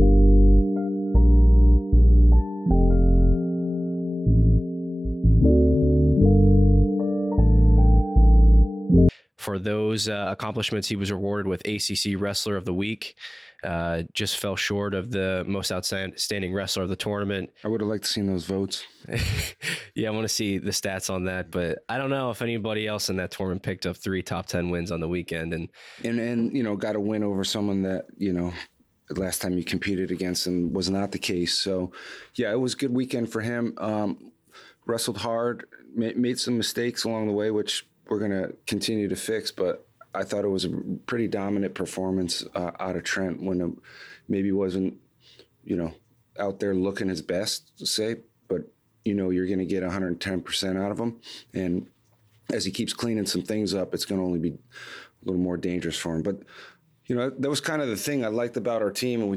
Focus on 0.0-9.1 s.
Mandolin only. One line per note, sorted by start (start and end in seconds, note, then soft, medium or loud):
0.76 0.87 F5 medium
1.15 2.27 A#5 loud
2.32 2.70 A5 medium
2.71 2.88 G5 medium
2.90 3.64 F5 medium
6.99 7.32 D5 medium
7.32 7.38 A#5 medium
7.39 7.77 A5 loud
7.78 9.09 G5 medium